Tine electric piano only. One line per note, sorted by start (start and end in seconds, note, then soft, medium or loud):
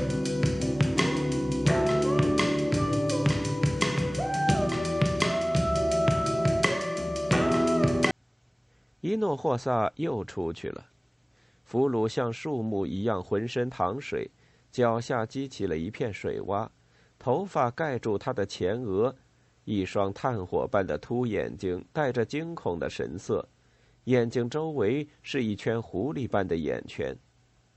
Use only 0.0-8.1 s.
0.00 0.08 D3 medium
0.00 0.09 C4 medium
0.00 0.10 E4 medium
0.00 0.10 F#4 medium
0.00 0.11 B4 medium
0.08 0.52 D3 medium
0.08 0.53 C4 medium
0.08 0.53 E4 soft
0.08 0.53 F#4 soft
0.08 0.54 B4 medium
0.59 0.93 D3 medium
0.59 0.96 C4 medium
0.59 0.95 E4 medium
0.59 0.96 F#4 medium
0.59 0.97 D5 medium
0.94 1.56 D3 medium
0.94 1.57 C4 medium
0.94 1.56 D4 medium
0.94 1.57 E4 medium
0.94 1.57 F#4 medium
1.65 2.11 D3 medium
1.65 2.11 D4 medium
1.65 2.12 E4 medium
1.65 2.12 G4 medium
1.65 2.12 A4 medium
1.65 2.13 B4 medium
2.21 2.65 D3 medium
2.21 2.65 D4 medium
2.21 2.65 E4 medium
2.21 2.66 G4 medium
2.21 2.66 A4 medium
2.21 2.66 D5 medium
2.72 3.92 D3 medium
2.72 3.92 D4 medium
2.72 3.93 E4 soft
2.72 3.93 G4 medium
2.72 3.93 A4 medium
2.72 3.94 B4 medium
4.47 5.52 E3 medium
4.47 5.52 E4 medium
4.47 5.53 F#4 medium
4.47 5.53 G4 medium
4.47 5.54 D5 medium
5.73 6.17 E3 medium
5.73 6.18 E4 medium
5.73 6.18 F#4 soft
5.73 6.19 G4 medium
5.77 6.19 D5 medium
6.24 7.16 E3 medium
6.24 7.16 E4 medium
6.24 7.16 F#4 soft
6.24 7.17 G4 medium
6.24 6.34 D#5 medium
6.35 7.21 E5 medium
7.30 7.76 E3 medium
7.30 7.77 E4 medium
7.30 7.77 F#4 medium
7.30 7.77 G4 medium
7.30 7.78 B4 medium
7.86 8.11 E3 medium
7.86 8.11 E4 medium
7.86 8.11 F#4 medium
7.86 8.11 G4 medium
7.86 8.11 D5 medium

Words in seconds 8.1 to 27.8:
伊诺霍萨又出去了。俘虏像树木一样，浑身淌水。脚下激起了一片水洼，头发盖住他的前额，一双炭火般的凸眼睛带着惊恐的神色，眼睛周围是一圈狐狸般的眼圈。